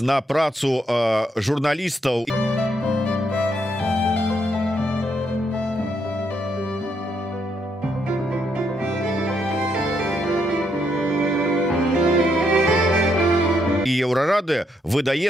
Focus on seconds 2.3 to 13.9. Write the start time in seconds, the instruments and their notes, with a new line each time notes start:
Already playing: grand piano C2 G3, violin D5
2.33 cello A3, grand piano C5
2.57 grand piano E5, violin E5
2.82 grand piano G2, violin C5
3.06 grand piano G3, violin D5
3.31 cello G3, grand piano C5, violin E5
3.54 grand piano E5, violin A5
3.79 grand piano F2, cello A3, violin G5
4.05 grand piano A3
4.16 violin F5
4.30 grand piano C5
4.53 grand piano A4, violin E5
4.77 grand piano C3, violin D5
5.02 grand piano A3, violin C5
5.27 cello A3, violin C5, grand piano C5
5.52 grand piano A4, violin E5
5.78 grand piano G2, cello G3, violin E5
6.04 grand piano G3
6.30 cello G3, grand piano C5, violin D5
6.56 grand piano G4
6.80 grand piano G2, cello B3
7.06 grand piano G3
7.32 grand piano B4
7.57 grand piano D5
7.82 grand piano C2, cello C4
7.95 grand piano C5
8.06 grand piano G3, cello F4
8.19 grand piano E4
8.31 cello E4, grand piano C5
8.43 grand piano G3
8.55 grand piano E4, cello F4
8.69 grand piano C5
8.79 grand piano G2, cello G4, violin E5
8.93 grand piano C5
9.03 grand piano G3, cello A4
9.18 grand piano E4
9.27 cello G4, grand piano C5, violin G5
9.41 grand piano G3
9.51 grand piano E4, cello C5
9.64 grand piano C5
9.75 grand piano D2, cello A4, violin F5
9.89 grand piano B4
9.99 grand piano G3, cello G4
10.13 grand piano F4
10.24 cello F4, grand piano B4, violin D5
10.37 grand piano G3
10.49 cello E4, grand piano F4
10.61 grand piano B4
10.72 grand piano D3, cello D4, violin B4
10.85 grand piano B4
10.97 grand piano G3
11.10 grand piano F4
11.20 violin B4, grand piano B4
11.33 grand piano G3
11.46 grand piano F4
11.57 grand piano B4
11.69 grand piano E2, cello C4, violin C5
11.82 grand piano C5
11.94 grand piano G3, cello F4
12.05 grand piano E4
12.18 cello E4, grand piano C5
12.30 grand piano G3
12.42 grand piano E4, cello G4
12.54 grand piano C5
12.67 grand piano F2, cello A4
12.80 grand piano D5
12.91 grand piano A3, cello G4
13.04 grand piano D4
13.17 cello F4, violin D5, grand piano D5
13.29 grand piano A3
13.41 grand piano D4, cello E4
13.53 grand piano D5
13.66 grand piano G2, cello D4, violin B4
13.79 grand piano B4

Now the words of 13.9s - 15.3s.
і еўрарады выдае